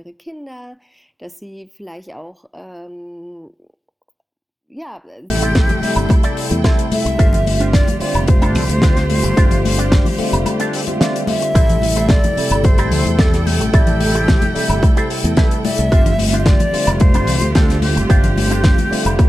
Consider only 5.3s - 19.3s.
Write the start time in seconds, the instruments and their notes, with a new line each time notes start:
Already playing: fingered electric bass A1, tine electric piano C3 G3 A3 E4, flute G4, string section A4 G5 C6
5.42 clean electric guitar E4 G4 A4 C5, closed hi-hat
5.55 kick, snare, closed hi-hat
5.69 closed hi-hat, high conga, low conga
5.81 tine electric piano C3 G3 A3 E4, muted fingered electric bass stroke, open hi-hat
5.96 fingered electric bass G1, muted clean electric guitar stroke, closed hi-hat, high woodblock
6.09 muted clean electric guitar stroke, kick, closed hi-hat, high conga, high woodblock
6.23 clean electric guitar E4 G4 A4 D5, closed hi-hat
6.37 open hi-hat
6.51 fingered electric bass E2, closed hi-hat, high conga
6.64 tine electric piano C3 G3 A3 E4, clean electric guitar E4 G4 A4 C5, kick, snare, closed hi-hat
6.79 closed hi-hat
6.92 flute E5, muted fingered electric bass stroke, open hi-hat, high conga
7.05 fingered electric bass C2, muted clean electric guitar stroke, closed hi-hat
7.18 fingered electric bass G1, tine electric piano D3 G3 A3 C4 F4, clean electric guitar D4 F4 G4 C5, string section F4 G4, kick, closed hi-hat
7.33 closed hi-hat, low conga
7.46 open hi-hat, high conga
7.60 clean electric guitar D4 F4 G4 C5, closed hi-hat
7.73 flute D5, kick, snare, closed hi-hat
7.87 closed hi-hat, high conga, low conga
8.00 tine electric piano D3 G3 A3 C4 F4, flute D5, muted fingered electric bass stroke, open hi-hat
8.14 fingered electric bass F1, muted clean electric guitar stroke, closed hi-hat, high woodblock
8.27 flute C5, muted clean electric guitar stroke, kick, closed hi-hat, high conga
8.42 clean electric guitar D4 F4 G4 A4, closed hi-hat, high woodblock
8.55 fingered electric bass C2, open hi-hat, low conga
8.69 fingered electric bass D2, closed hi-hat, high conga
8.82 tine electric piano D3 G3 A3 C4 F4, clean electric guitar D4 F4 G4 C5, kick, snare, closed hi-hat
8.96 snare, closed hi-hat
9.10 open hi-hat, high conga
9.23 fingered electric bass G1, muted clean electric guitar stroke, closed hi-hat
9.36 fingered electric bass G1, tine electric piano D3 G3 A3 C4 F4, clean electric guitar D4 F4 G4 C5, kick, closed hi-hat
9.51 closed hi-hat, low conga
9.65 open hi-hat, high conga
9.78 clean electric guitar D4 F4 G4 D5, closed hi-hat
9.92 kick, snare, closed hi-hat
10.05 open hi-hat, high conga, low conga
10.18 tine electric piano D3 G3 A3 C4 F4, muted fingered electric bass stroke, open hi-hat
10.32 fingered electric bass F1, muted clean electric guitar stroke, closed hi-hat, high woodblock
10.46 muted clean electric guitar stroke, closed hi-hat, high conga, high woodblock
10.60 clean electric guitar D4 F4 G4 A4, closed hi-hat
10.73 open hi-hat
10.87 tine electric piano D3 G3 A3 C4 F4, closed hi-hat, high conga
11.00 tine electric piano D3 G3 A3 C4 F4, clean electric guitar D4 F4 G4 D5, snare, closed hi-hat
11.16 closed hi-hat
11.27 flute E5, open hi-hat, high conga
11.42 muted clean electric guitar stroke, closed hi-hat
11.55 fingered electric bass A1, tine electric piano C3 G3 A3 E4, clean electric guitar E4 G4 A4 C5, string section A4 G5, kick, closed hi-hat
11.69 closed hi-hat, low conga
11.82 open hi-hat, high conga
11.96 clean electric guitar E4 G4 A4 C5, closed hi-hat
12.09 flute D5, kick, snare, closed hi-hat
12.24 closed hi-hat, high conga, low conga
12.36 tine electric piano C3 G3 A3 E4, muted fingered electric bass stroke, open hi-hat
12.51 fingered electric bass G1, muted clean electric guitar stroke, closed hi-hat, high woodblock
12.64 flute C5, muted clean electric guitar stroke, kick, closed hi-hat, high conga
12.78 clean electric guitar E4 G4 A4 C5, closed hi-hat, high woodblock
12.92 fingered electric bass D2, open hi-hat, low conga
13.05 fingered electric bass E2, closed hi-hat, high conga
13.18 tine electric piano C3 G3 A3 E4, clean electric guitar E4 G4 A4 D5, flute A4, kick, snare, closed hi-hat
13.33 snare, closed hi-hat
13.46 flute G4, open hi-hat, high conga
13.60 fingered electric bass A1, muted clean electric guitar stroke, closed hi-hat
13.72 fingered electric bass A1, tine electric piano C3 G3 A3 E4, clean electric guitar E4 G4 A4 D5, flute G4, kick, closed hi-hat
13.87 closed hi-hat, low conga
14.00 open hi-hat, high conga
14.15 clean electric guitar E4 G4 A4 C5, closed hi-hat
14.28 kick, snare, closed hi-hat
14.42 closed hi-hat, high conga, low conga
14.54 tine electric piano C3 G3 A3 E4, muted fingered electric bass stroke, open hi-hat
14.69 fingered electric bass G1, muted clean electric guitar stroke, closed hi-hat, high woodblock
14.82 muted clean electric guitar stroke, kick, closed hi-hat, high conga, high woodblock
14.97 clean electric guitar E4 G4 A4 C5, closed hi-hat
15.10 open hi-hat
15.24 fingered electric bass E2, closed hi-hat, high conga
15.37 tine electric piano C3 G3 A3 E4, clean electric guitar E4 G4 A4 B4 A5, kick, snare, closed hi-hat
15.51 closed hi-hat
15.65 clean electric guitar D5, flute E5, muted fingered electric bass stroke, open hi-hat, high conga
15.78 fingered electric bass C2, muted clean electric guitar stroke, closed hi-hat
15.91 fingered electric bass G1, tine electric piano D3 G3 A3 C4 F4, clean electric guitar D4 F4 G4 C5, string section F4 G4, kick, closed hi-hat
16.06 closed hi-hat, low conga
16.19 open hi-hat, high conga
16.33 clean electric guitar D4 F4 G4 C5, closed hi-hat
16.40 flute E5
16.46 flute D5, kick, snare, closed hi-hat
16.60 closed hi-hat, high conga, low conga
16.72 tine electric piano D3 G3 A3 C4 F4, muted fingered electric bass stroke, open hi-hat
16.87 fingered electric bass F1, muted clean electric guitar stroke, closed hi-hat, high woodblock
17.00 flute C5, muted clean electric guitar stroke, kick, closed hi-hat, high conga
17.14 clean electric guitar D4 F4 G4 C5, closed hi-hat, high woodblock
17.27 fingered electric bass C2, open hi-hat, low conga
17.41 fingered electric bass D2, closed hi-hat, high conga
17.55 tine electric piano D3 G3 A3 C4 F4, clean electric guitar D4 F4 G4 C5, flute A4, kick, snare, closed hi-hat
17.70 snare, closed hi-hat
17.82 flute G4, open hi-hat, high conga
17.96 fingered electric bass G1, muted clean electric guitar stroke, closed hi-hat
18.09 fingered electric bass G1, tine electric piano D3 G3 A3 C4 F4, clean electric guitar D4 F4 G4 C5, flute G4, kick, closed hi-hat
18.24 closed hi-hat, low conga
18.37 open hi-hat, high conga
18.50 clean electric guitar D4 F4 G4 C5, closed hi-hat
18.64 kick, snare, closed hi-hat
18.78 closed hi-hat, high conga, low conga
18.90 tine electric piano D3 G3 A3 C4 F4, muted fingered electric bass stroke, open hi-hat
19.05 fingered electric bass F1, muted clean electric guitar stroke, closed hi-hat, high woodblock
19.18 muted clean electric guitar stroke, kick, closed hi-hat, high conga, high woodblock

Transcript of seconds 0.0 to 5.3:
ihre Kinder, dass sie vielleicht auch ähm, ja,